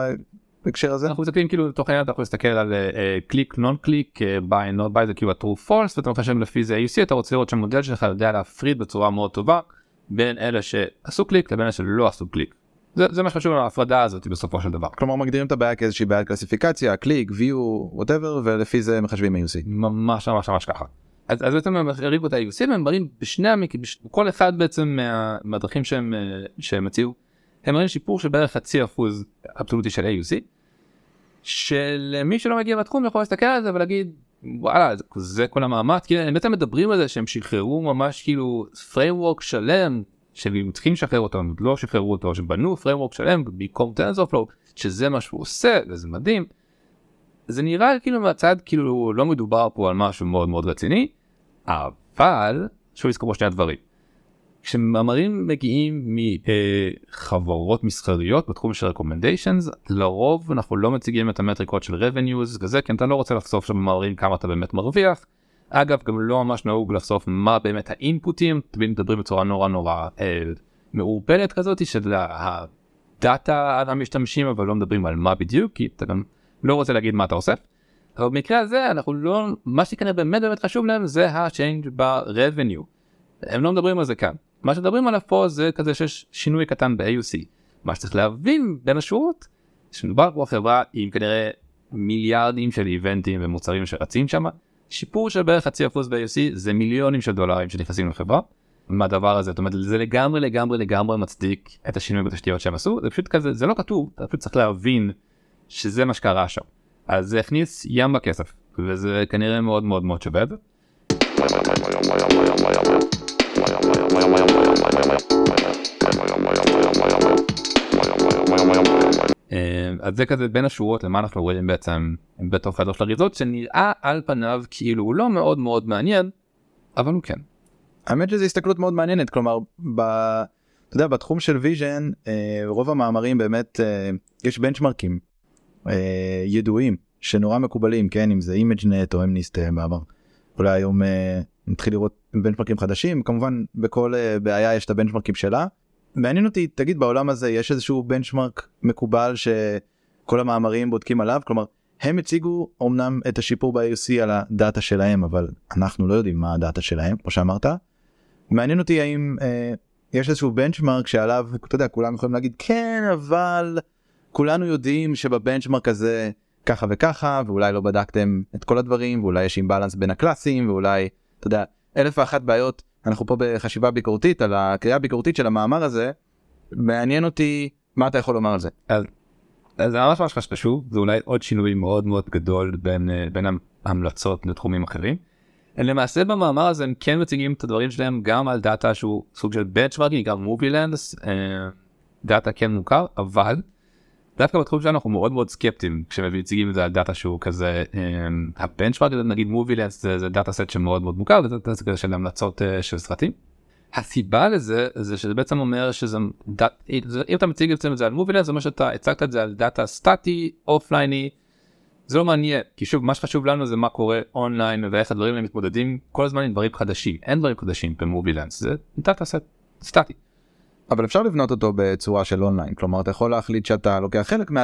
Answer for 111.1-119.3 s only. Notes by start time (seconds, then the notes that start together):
111.10 kick, closed hi-hat, tambourine
111.21 snare, closed hi-hat
111.37 C#2, closed hi-hat, tambourine
111.48 F#1, tambourine
111.65 F#1, cross-stick, closed hi-hat, tambourine
111.76 F#1, kick, closed hi-hat, tambourine
111.84 tambourine
111.92 closed hi-hat
112.03 tambourine
112.19 closed hi-hat, tambourine
112.30 C#4 E4 F#4 A4, snare, closed hi-hat, tambourine
112.46 closed hi-hat, tambourine
112.58 F#1, tambourine
112.74 closed hi-hat, tambourine
112.85 F#1 C#4 E4 F#4 A4, closed hi-hat, tambourine
113.01 closed hi-hat, tambourine
113.12 kick, tambourine
113.28 closed hi-hat, tambourine
113.40 snare, closed hi-hat, tambourine
113.55 F#1, closed hi-hat, tambourine
113.67 kick, tambourine
113.83 C#4 E4 F#4 A4, closed hi-hat, tambourine
113.94 kick, closed hi-hat, tambourine
114.10 F#2, closed hi-hat, tambourine
114.12 closed hi-hat
114.16 closed hi-hat
114.18 closed hi-hat, tambourine
114.37 closed hi-hat, tambourine
114.48 E1 C#4 E4 F#4 A4, snare, closed hi-hat, tambourine
114.65 cross-stick, closed hi-hat, tambourine
114.76 tambourine
114.92 C#2, closed hi-hat, tambourine
115.03 closed hi-hat, tambourine
115.19 closed hi-hat, tambourine
115.30 C#4 E4 F#4 A4, tambourine
115.46 F#1, kick, closed hi-hat, tambourine
115.58 snare, closed hi-hat, tambourine
115.74 closed hi-hat, tambourine
115.85 tambourine
116.01 F#1, cross-stick, closed hi-hat, tambourine
116.12 F#1, kick, closed hi-hat, tambourine
116.28 closed hi-hat, tambourine
116.56 closed hi-hat, tambourine
116.63 C#4 E4 A4, snare, closed hi-hat
116.67 F#4, closed hi-hat, tambourine
116.72 closed hi-hat
116.83 closed hi-hat, tambourine
116.94 F#1, tambourine
117.10 closed hi-hat, tambourine
117.21 F#1 C#4 E4 F#4 A4, closed hi-hat, tambourine
117.38 closed hi-hat, tambourine
117.49 kick, tambourine
117.57 tambourine
117.65 closed hi-hat, tambourine
117.70 tambourine
117.76 snare, closed hi-hat
117.92 F#1, closed hi-hat, tambourine
118.03 kick, tambourine
118.19 C#4 E4 F#4 A4, closed hi-hat, tambourine
118.31 kick, closed hi-hat, tambourine
118.47 F#2, closed hi-hat, tambourine
118.58 tambourine
118.74 closed hi-hat, tambourine
118.85 E1 C#4 E4 F#4 A4, snare, closed hi-hat, tambourine
119.01 cross-stick, closed hi-hat, tambourine
119.13 tambourine
119.28 C#2, closed hi-hat, tambourine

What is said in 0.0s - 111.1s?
בהקשר הזה? אנחנו מסתכלים כאילו לתוך העניין אתה יכול להסתכל על click non click buy not buy זה כאילו true false ואתה מחשב לפי זה AUC אתה רוצה לראות שהמודל שלך יודע להפריד בצורה מאוד טובה בין אלה שעשו קליק לבין אלה שלא עשו קליק. זה, זה מה שחשוב להפרדה הזאת בסופו של דבר. כלומר מגדירים את הבעיה כאיזושהי בעיית קלסיפיקציה click view whatever ולפי זה מחשבים AUC. ממש ממש ממש ככה. אז, אז בעצם הם הרימו את ה-AUC והם מראים בשני המקרים, כל אחד בעצם מה, מהדרכים שהם, שהם הציעו, הם מראים שיפור של בערך חצי אחוז אבסולוטי של AUC, שלמי שלא מגיע בתחום יכול להסתכל על זה ולהגיד וואלה זה, זה כל המאמץ, כי הם בעצם מדברים על זה שהם שחררו ממש כאילו framework שלם שהם צריכים לשחרר אותו, הם לא שחררו אותו, שבנו framework שלם במקום TensorFlow, שזה מה שהוא עושה וזה מדהים. זה נראה כאילו מהצד כאילו לא מדובר פה על משהו מאוד מאוד רציני, אבל שוב לזכור שני הדברים. כשמאמרים מגיעים מחברות מסחריות בתחום של recommendations לרוב אנחנו לא מציגים את המטריקות של revenues כזה כי אתה לא רוצה לחשוף שם מאמרים כמה אתה באמת מרוויח. אגב גם לא ממש נהוג לחשוף מה באמת האינפוטים תמיד מדברים בצורה נורא נורא אה, מעורפלת כזאת של הדאטה על המשתמשים אבל לא מדברים על מה בדיוק כי אתה גם לא רוצה להגיד מה אתה אוסף. אבל במקרה הזה אנחנו לא מה שכנראה באמת באמת חשוב להם זה ה-change ב-revenue. הם לא מדברים על זה כאן. מה שמדברים עליו פה זה כזה שיש שינוי קטן ב-AUC. מה שצריך להבין בין השורות שמדובר פה חברה עם כנראה מיליארדים של איבנטים ומוצרים שרצים שם. שיפור של בערך חצי אחוז ב-AUC זה מיליונים של דולרים שנכנסים לחברה. מהדבר הזה זאת אומרת זה לגמרי לגמרי לגמרי מצדיק את השינוי בתשתיות שהם עשו זה פשוט כזה זה לא כתוב אתה פשוט צריך להבין שזה מה שקרה שם. אז זה הכניס ים כסף וזה כנראה מאוד מאוד מאוד שווה.